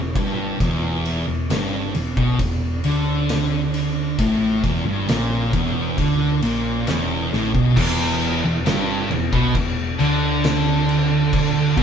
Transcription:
Already playing: E1 E2
0.15 G1 G2, kick, ride
0.60 E1 E2, kick, ride
1.06 ride
1.27 E1 E2
1.49 G1 G2, snare, ride
1.94 E1 E2, ride
2.17 B1 B2, kick
2.39 E1 E2, kick, ride
2.84 D2 D3, ride
3.29 snare, ride
3.74 ride
4.19 A1 A2, kick, ride
4.64 E1 E2, kick, ride
4.86 G1 G2
5.09 A#1 A#2, snare, ride
5.53 E1 E2, kick, ride
5.98 D2 D3, kick, ride
6.42 A#1 A#2, ride
6.87 E1 E2, snare, ride
7.32 A1 A2, snare
7.54 B1 B2, kick
7.77 E1 E2, kick, crash
8.22 crash
8.44 E1 E2
8.66 G1 G2, snare, crash
9.11 E1 E2, crash
9.33 B1 B2, kick
9.55 E2, kick, crash
10.00 D2 D3, crash
10.44 snare, crash
10.89 crash
11.33 kick, crash
11.77 B1 B2, kick, crash

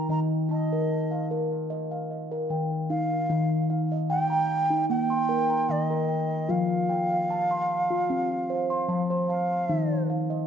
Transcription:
0.09 D#3 D#4 D#5 A#5
0.49 D#4 D#5 A5
0.73 A#4
1.11 F5
1.31 A#4
1.70 D#5
1.91 F5
2.31 A#4
2.50 D#3 G5
2.90 D#4 F5
3.29 D#3 D#4
3.70 F5
3.92 D#5
4.10 G5
4.30 A#5
4.70 D#4
4.90 A#3 G5
5.10 C6
5.29 A#4
5.50 A#5
5.69 D#3 D5 G5
5.82 D#5
5.90 A#4
6.09 G5
6.49 F3 F4 F5
6.89 G5
7.10 F5
7.30 A5
7.51 C6
7.90 F4
8.10 C4
8.50 C5
8.70 C6
8.89 F3 A5
9.10 C5
9.28 F5 A5
9.69 D#3 D#4
10.10 F5
10.30 D#5

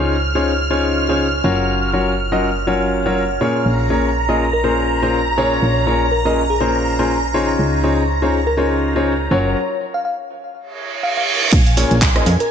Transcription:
Already playing: C#2 C#3 D#4 F4 G#4 C5 C#5 F6
0.35 C#3 D#4 F4 G#4 C5 C#5
0.71 C#3 D#4 F4 G#4 C5 C#5
1.09 C#3 D#4 F4 G#4 C5 C#5
1.44 F#1 F#3 C#4 F4 F#4 A#4 C#5
1.93 F#3 C#4 F4 F#4 A#4 C#5
2.32 F#3 C#4 F4 F#4 A#4 D#5
2.67 F#3 C#4 F4 F#4 A#4 C#5
3.06 F#3 C#4 F4 F#4 A#4 C#5
3.41 A#2 C#4 F4 G#4 A#4 C#5
3.66 A#1 A#5
3.90 A#2 C#4 F4 G#4 A#4 C#5
4.29 A#2 C#4 F4 G#4 A#4 D#5
4.53 A#4
4.64 A#2 C#4 F4 G#4 A#4 C5
5.02 A#2 C#4 F4 G#4 A#4 C5
5.38 A#2 C#4 F4 G#4 A#4 C#5
5.62 A#1
5.87 A#2 C#4 F4 G#4 A#4 C#5
6.11 A#4
6.25 A#2 C#4 F4 G#4 A#4 D#5
6.50 G#4
6.61 A#2 C#4 F4 G#4 A#4 C5
6.99 A#2 C#4 F4 G#4 A#4 C5
7.34 C#3 D#4 F4 G#4 C5 C#5
7.59 C#2
7.84 C#3 D#4 F4 G#4 C5 C#5
8.22 C#3 D#4 F4 G#4 C5 C#5
8.47 A#4
8.57 C#3 D#4 F4 G#4 A#4 C5 C#5
8.96 C#3 D#4 F4 G#4 C5 C#5
9.31 F#1 F#3 C#4 F4 F#4 A#4 C#5
9.94 F5
10.05 F5
10.54 reverse cymbal
11.03 F5
11.17 F5
11.52 A#1 G#5, kick, closed hi-hat, crash
11.66 closed hi-hat
11.77 A#2 C#4 F4 G#4 A#4 C#5, open hi-hat
11.91 A#1, closed hi-hat
12.02 kick, clap, closed hi-hat
12.16 A#2 C#4 F4 G#4 A#4 D#5, cross-stick, closed hi-hat
12.26 F2, open hi-hat
12.40 A#4, closed hi-hat

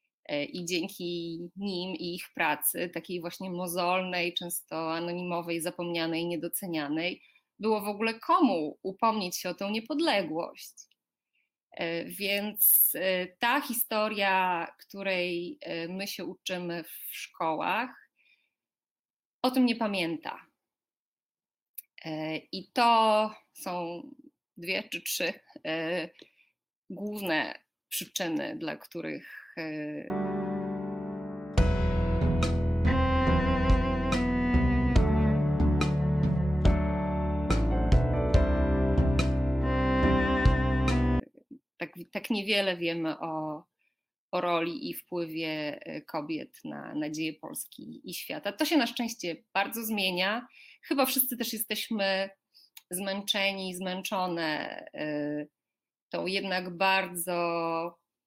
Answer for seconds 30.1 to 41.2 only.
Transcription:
Already playing: D2 D3 G3 A3 D4 F#4 A4
31.58 E1 F#3 E4 B4, kick, floor tom, crash
32.21 E1, floor tom
32.43 cross-stick
32.85 C4, floor tom
33.27 F#3 E4 B4, floor tom
33.70 kick
34.12 B3, cross-stick
34.54 C2, floor tom
34.96 D2 D3 F#3 A3 D4 A4, kick, floor tom
35.41 F#3
35.60 D2, floor tom
35.81 cross-stick
36.23 floor tom
36.65 F#3 A3 D4 A4, kick, floor tom
37.50 A1, cross-stick
37.71 C5 F#5
37.92 B1 B4 E5, kick, floor tom
38.13 A4 D5
38.34 C2 C3 G3 D4 E4 C5, kick, floor tom
38.97 C2, floor tom
39.19 cross-stick
39.63 C4
40.03 G3 D4 E4 D5, floor tom
40.45 C2, kick
40.88 B3, cross-stick

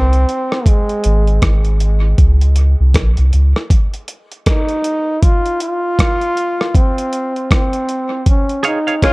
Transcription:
Already playing: C2 C4
0.13 closed hi-hat
0.29 closed hi-hat
0.52 cross-stick
0.66 G#3, kick, closed hi-hat
0.89 closed hi-hat
1.04 G#1, closed hi-hat
1.27 closed hi-hat
1.42 G#1, kick, cross-stick, closed hi-hat
1.65 closed hi-hat
1.80 closed hi-hat
2.18 C#2, kick, closed hi-hat
2.41 closed hi-hat
2.56 closed hi-hat
2.80 C2
2.94 A#1, kick, cross-stick, closed hi-hat
3.17 C2, closed hi-hat
3.33 C#2, closed hi-hat
3.56 cross-stick
3.70 kick, closed hi-hat
3.94 closed hi-hat
4.08 closed hi-hat
4.32 closed hi-hat
4.46 D#4, kick, cross-stick, closed hi-hat
4.69 closed hi-hat
4.84 closed hi-hat
5.23 F4, kick, closed hi-hat
5.46 closed hi-hat
5.60 F4, closed hi-hat
5.99 kick, cross-stick, closed hi-hat
6.21 closed hi-hat
6.37 closed hi-hat
6.61 cross-stick
6.75 C4, kick, closed hi-hat
6.98 closed hi-hat
7.13 closed hi-hat
7.36 closed hi-hat
7.51 C4, kick, cross-stick, closed hi-hat
7.73 closed hi-hat
7.89 closed hi-hat
8.26 C#4, kick, closed hi-hat
8.49 closed hi-hat
8.63 D#4 G#4 C#5 F5, closed hi-hat
8.87 G#4 C#5 F5, closed hi-hat
9.02 G#3 C#4 F4, kick, cross-stick, closed hi-hat

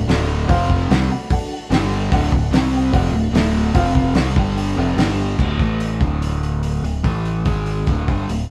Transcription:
Already playing: A3 D4 F#4
0.07 D1 D2 A2 D3 F#4 A4 D5, snare, open hi-hat
0.47 F1 F2 C3 F3 C4 F4 C5 F5, kick, open hi-hat
0.52 F3
0.70 kick
0.89 C2 C3 G3 A3 C4 D4 F#4 A4 D5 F#5, snare, open hi-hat
1.10 A4 D5 F#5 B5
1.30 A4 D5 F#5 A5, kick, open hi-hat
1.53 F#5
1.68 G1 G2 D3 G3 D4 G4, open hi-hat
1.72 G4 D5 G5, snare
2.09 D1 D2 A3 D4 F#4 A4, kick, open hi-hat
2.13 A2 D3 D5 F#5
2.32 D1 D2 A2, kick
2.51 C2 C3 G3 C4 G4 C5, snare, open hi-hat
2.56 G5
2.73 G4 C5 G5
2.92 F1 F2 C3 F3 A3 D4 F#4 A4 D5 F#5, kick, open hi-hat
3.12 D1 D2 A2
3.31 D1 D2 A2 A4 D5, open hi-hat
3.35 D3 E5, snare
3.74 F1 F2 C3 F3 C4 F4 C5 F5, kick, open hi-hat
3.95 kick
4.14 C2 C3 G3 C4 A4 D5 F#5, snare, open hi-hat
4.36 G1 G2 D3 G3 D4 G4 D5 G5 A5, kick
4.57 G5, open hi-hat
4.76 F1 F2 C3 F3 A4 D5 E5 F#5
4.96 G1 G2 D3 G3 D4 G4 D5 G5, snare, open hi-hat
5.38 D1 D2 A2 D3, kick, crash
5.59 A1 A2 E3 A3, kick, open hi-hat
5.80 open hi-hat
6.00 D1 D2 A2 D3, kick, open hi-hat
6.22 open hi-hat
6.43 open hi-hat
6.63 open hi-hat
6.82 D1 D2 A2, open hi-hat
7.04 A1 A2 E3 A3, kick, open hi-hat
7.25 open hi-hat
7.45 G#1 G#2 D#3 G#3, kick, open hi-hat
7.66 open hi-hat
7.87 D1 D2 A2 D3, kick, open hi-hat
8.08 G1 G2 D3 G3, kick, open hi-hat
8.28 D1 D2 A2, open hi-hat

